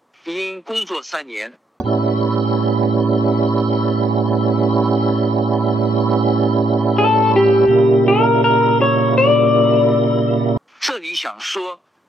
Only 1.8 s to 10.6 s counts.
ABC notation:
X:1
M:4/4
L:1/8
Q:1/4=82
K:A
V:1 name="Clean electric guitar"
z8 | z6 A =G- | =G ^A A c d4 |]
V:2 name="Tonewheel organ" clef=bass
[A,,=G,B,CE]8- | [A,,=G,B,CE]8 | [^A,,C,=G,^A,E]8 |]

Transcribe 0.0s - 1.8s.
因工作三年。